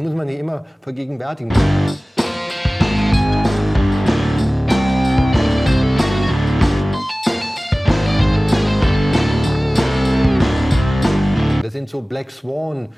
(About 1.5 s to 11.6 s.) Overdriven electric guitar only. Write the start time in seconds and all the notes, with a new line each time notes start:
1.53 G2 D3 G3
2.80 G#2 D#3 G#3
3.75 G2 D3 G3
4.05 D2 A2 D3
4.37 D2 A2
4.69 C3 G3 C4
5.33 D2 A2 D3
5.64 C3 G3 C4
5.95 G2 D3 G3
6.27 D2 A2 D3
6.59 G2 D3 G3
7.85 G#2 D#3 G#3
8.81 G2 D3 G3
9.12 D2 A2 D3
9.44 D2 A2
9.75 C3 G3 C4
10.39 D2 A2 D3
10.71 C3 G3 C4
11.03 G2 D3 G3
11.35 D2 A2 D3